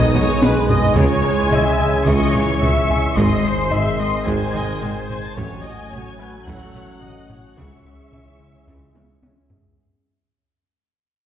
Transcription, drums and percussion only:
0.15 taiko low-mid
0.42 taiko high
0.69 taiko low
0.97 taiko
1.24 taiko rim
1.52 taiko low-mid
2.07 taiko
2.35 taiko low-mid
2.62 taiko low-mid
2.90 taiko low-mid
3.17 taiko
3.72 taiko low-mid
4.27 taiko
4.55 taiko low-mid
4.82 taiko low-mid
5.10 taiko low-mid
5.37 taiko
5.92 taiko low-mid
6.20 taiko rim
6.47 taiko
6.75 taiko low-mid
7.02 taiko low-mid
7.30 taiko low-mid
7.57 taiko
8.12 taiko low-mid
8.68 taiko
8.95 taiko high
9.23 taiko high
9.50 taiko low

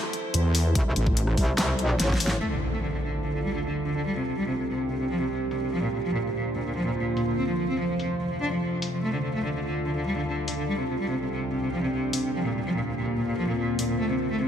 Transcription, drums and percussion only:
0.03 cross-stick
0.13 closed hi-hat
0.34 closed hi-hat
0.55 open hi-hat
0.75 kick, closed hi-hat
0.96 closed hi-hat
1.07 kick
1.17 closed hi-hat
1.27 cross-stick
1.37 kick, open hi-hat
1.58 snare, clap, closed hi-hat
1.79 closed hi-hat
1.89 cross-stick
2.00 snare, closed hi-hat
2.10 kick, snare
2.20 open hi-hat
2.27 snare
3.86 open hi-hat
5.51 open hi-hat
7.17 open hi-hat
7.99 open hi-hat
8.82 open hi-hat
10.48 open hi-hat
12.13 open hi-hat
13.79 open hi-hat

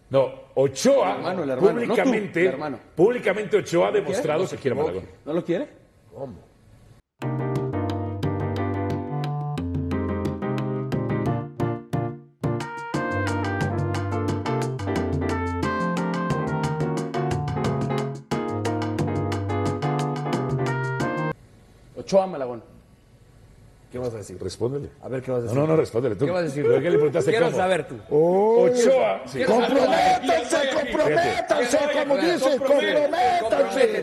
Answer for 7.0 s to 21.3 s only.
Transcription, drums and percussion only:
7.22 high bongo, high conga
7.39 high bongo, high conga
7.55 high bongo, high conga
7.73 high bongo, high conga
7.89 high bongo, high conga
8.06 high conga
8.23 high bongo, low bongo, high conga
8.40 high bongo, high conga
8.56 high bongo, high conga
8.74 high bongo, high conga
8.90 high bongo, high conga
9.07 high conga
9.24 high bongo, high conga
9.41 high bongo, high conga
9.58 high bongo, low bongo, high conga
9.75 high bongo, high conga
9.91 high bongo, high conga
10.08 high bongo, high conga
10.25 high bongo, high conga
10.42 high bongo, high conga
10.58 high bongo, high conga
10.76 high conga
10.92 high bongo, low bongo, high conga
11.09 high bongo, high conga
11.26 low bongo, high conga
11.60 low bongo, high conga
11.93 low bongo, high conga
12.44 low bongo, high conga
12.60 high bongo, high conga, high timbale, maracas
12.77 high bongo, high conga, maracas
12.94 high bongo, high conga, high timbale, low timbale, maracas
13.11 high bongo, high conga, maracas
13.27 high bongo, high conga, high timbale, maracas
13.44 high conga, high timbale, maracas
13.61 high bongo, low bongo, high conga, low timbale, maracas
13.78 high bongo, high conga, maracas
13.95 high bongo, high conga, high timbale, maracas
14.11 high bongo, high conga, maracas
14.28 high bongo, high conga, high timbale, low timbale, maracas
14.46 high conga, high timbale, maracas
14.62 high bongo, high conga, maracas
14.79 high bongo, high conga, high timbale, maracas
14.96 high bongo, low bongo, high conga, high timbale, low timbale, maracas
15.13 high bongo, high conga, maracas
15.29 high bongo, high conga, high timbale, maracas
15.46 high bongo, high conga, maracas
15.63 high bongo, high conga, high timbale, low timbale, maracas
15.80 high bongo, high conga, maracas
15.97 high bongo, high conga, high timbale, maracas
16.13 high conga, high timbale, maracas
16.30 high bongo, low bongo, high conga, low timbale, maracas
16.47 high bongo, high conga, maracas
16.64 high bongo, high conga, high timbale, maracas
16.80 high bongo, high conga, maracas
16.97 high bongo, high timbale, low timbale, maracas
17.14 high timbale, maracas
17.31 high bongo, low conga, maracas
17.48 high bongo, low conga, high timbale, maracas
17.64 high bongo, low bongo, low conga, high timbale, low timbale, maracas
17.81 high bongo, low conga, maracas
17.98 high bongo, high conga, high timbale, maracas
18.15 high bongo, high conga, maracas
18.31 high bongo, high conga, high timbale, low timbale, maracas
18.48 high bongo, high conga, maracas
18.65 high bongo, high conga, high timbale, maracas
18.82 high conga, high timbale, maracas
18.99 high bongo, low bongo, high conga, low timbale, maracas
19.16 high bongo, high conga, maracas
19.32 high bongo, high conga, high timbale, maracas
19.49 high bongo, high conga, maracas
19.66 high bongo, high conga, high timbale, low timbale, maracas
19.82 high conga, high timbale, maracas
19.99 high bongo, high conga, maracas
20.16 high bongo, high conga, high timbale, maracas
20.33 high bongo, low bongo, high conga, high timbale, low timbale, maracas
20.49 high bongo, high conga, maracas
20.66 high bongo, high conga, high timbale, maracas
20.83 high bongo, high conga, maracas
21.00 high bongo, high conga, high timbale, low timbale, maracas
21.17 high bongo, high conga, maracas

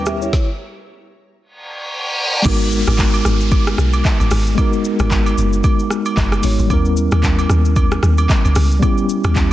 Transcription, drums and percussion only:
0.06 cross-stick, shaker
0.22 shaker
0.33 kick, snare
2.45 kick, crash, high agogo, shaker
2.61 shaker
2.72 shaker
2.87 cross-stick, high agogo, shaker
2.99 kick, clap, shaker
3.14 high agogo, shaker
3.25 cross-stick, shaker
3.41 shaker
3.51 kick, high agogo, shaker
3.67 cross-stick, shaker
3.78 cross-stick, shaker
3.93 high agogo, shaker
4.05 kick, clap, low woodblock, shaker
4.20 high agogo, shaker
4.31 cross-stick, open hi-hat, shaker
4.47 shaker
4.58 kick, high agogo, shaker
4.73 shaker
4.85 shaker
4.99 cross-stick, high agogo, shaker
5.11 kick, clap, shaker
5.26 high agogo, shaker
5.38 shaker
5.53 shaker
5.64 kick, high agogo, shaker
5.79 shaker
5.90 cross-stick, shaker
6.05 high agogo, shaker
6.17 kick, clap, low woodblock, shaker
6.32 cross-stick, high agogo, shaker
6.43 open hi-hat, shaker
6.59 shaker
6.70 kick, high agogo, shaker
6.85 shaker
6.97 shaker
7.12 cross-stick, high agogo, shaker
7.23 kick, clap, shaker
7.39 high agogo, shaker
7.50 cross-stick, shaker
7.65 shaker
7.76 kick, high agogo, shaker
7.92 cross-stick, shaker
8.03 cross-stick, shaker
8.18 high agogo, shaker
8.29 kick, clap, low woodblock, shaker
8.45 high agogo, shaker
8.55 cross-stick, open hi-hat, shaker
8.71 shaker
8.82 kick, high agogo, shaker
8.98 shaker
9.09 shaker
9.24 cross-stick, high agogo, shaker
9.36 kick, clap, shaker

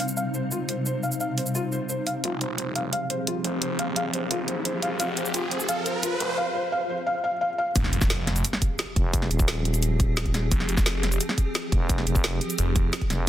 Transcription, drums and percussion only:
0.08 cabasa
0.17 cabasa
0.34 cabasa
0.51 cabasa
0.69 open hi-hat, cabasa
0.86 cabasa
1.03 cabasa
1.12 cabasa
1.20 cabasa
1.38 open hi-hat, cabasa
1.46 cabasa
1.55 cabasa
1.72 cabasa
1.89 cabasa
2.07 open hi-hat, cabasa
2.24 closed hi-hat
2.41 closed hi-hat
2.58 closed hi-hat
2.76 closed hi-hat
2.93 closed hi-hat
3.10 closed hi-hat
3.27 closed hi-hat
3.44 closed hi-hat
3.62 closed hi-hat
3.79 closed hi-hat
3.96 closed hi-hat
4.13 closed hi-hat
4.31 closed hi-hat
4.48 closed hi-hat
4.65 closed hi-hat
4.82 closed hi-hat
5.00 closed hi-hat, cabasa
5.17 closed hi-hat, cabasa
5.26 cabasa
5.34 closed hi-hat, cabasa
5.51 closed hi-hat
5.60 cabasa
5.69 closed hi-hat, cabasa
5.86 closed hi-hat, cabasa
6.03 closed hi-hat, cabasa
6.20 closed hi-hat
7.76 kick, closed hi-hat, cabasa
7.84 snare
7.93 closed hi-hat, cabasa
8.01 kick, snare, cabasa
8.10 snare, closed hi-hat, cabasa
8.27 snare, closed hi-hat
8.36 closed hi-hat, cabasa
8.45 closed hi-hat, cabasa
8.53 snare
8.62 kick, closed hi-hat, cabasa
8.79 snare, closed hi-hat, cabasa
8.96 kick, closed hi-hat
9.13 kick, closed hi-hat, cabasa
9.22 snare
9.31 closed hi-hat, cabasa
9.39 kick, cabasa
9.48 snare, closed hi-hat, cabasa
9.65 closed hi-hat
9.74 closed hi-hat, cabasa
9.82 closed hi-hat, cabasa
10.00 kick, closed hi-hat, cabasa
10.17 snare, closed hi-hat, cabasa
10.26 kick, closed hi-hat
10.34 snare, closed hi-hat, cabasa
10.51 kick, closed hi-hat, cabasa
10.60 snare
10.69 closed hi-hat, cabasa
10.77 kick, snare, cabasa
10.86 snare, closed hi-hat, cabasa
11.03 snare, closed hi-hat
11.12 closed hi-hat, cabasa
11.21 closed hi-hat, cabasa
11.29 snare
11.38 kick, closed hi-hat, cabasa
11.55 snare, closed hi-hat, cabasa
11.72 kick, closed hi-hat
11.89 kick, closed hi-hat, cabasa
11.98 snare
12.07 closed hi-hat, cabasa
12.15 kick, cabasa
12.24 snare, closed hi-hat, cabasa
12.41 closed hi-hat
12.50 closed hi-hat, cabasa
12.58 closed hi-hat, cabasa
12.76 kick, closed hi-hat, cabasa
12.93 snare, closed hi-hat, cabasa
13.01 kick, closed hi-hat
13.10 snare, closed hi-hat, cabasa

